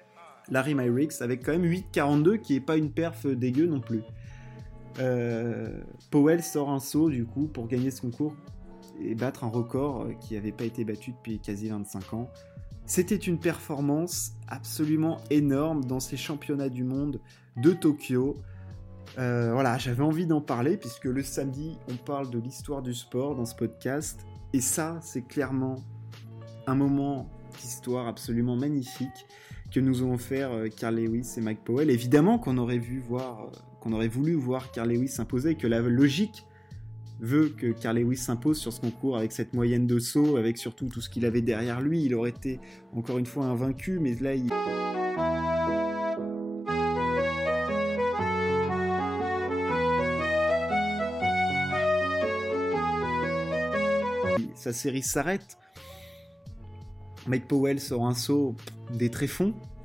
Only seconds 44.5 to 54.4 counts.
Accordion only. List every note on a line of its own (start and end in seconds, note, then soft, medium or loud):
44.50 44.91 G#4 medium
44.95 45.15 F#4 medium
45.16 46.13 E4 medium
46.67 46.97 G#4 loud
46.96 47.18 B4 medium
47.17 47.47 C#5 loud
47.46 47.68 D#5 medium
47.68 47.95 C#5 medium
47.98 48.12 B4 medium
48.13 48.18 G#4 medium
48.19 48.65 A4 loud
48.69 48.99 F#4 medium
48.98 49.20 G#4 medium
49.20 49.46 F#4 medium
49.49 49.71 A4 medium
49.70 50.00 B4 loud
49.99 50.21 C#5 loud
50.20 50.50 D#5 loud
50.50 50.71 E5 loud
50.71 50.98 F#5 loud
51.00 51.09 E5 medium
51.22 51.73 F#5 loud
51.72 52.23 D#5 loud
52.23 52.52 C#5 medium
52.52 52.73 A4 medium
52.73 53.02 G#4 loud
53.02 53.23 B4 medium
53.23 53.43 C#5 medium
53.45 53.52 C#5 medium
53.52 53.74 D#5 medium
53.74 54.00 C#5 loud
54.03 54.22 B4 medium
54.24 54.37 C#5 loud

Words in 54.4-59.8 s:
sa série s'arrête. Mike Powell sort un saut des tréfonds.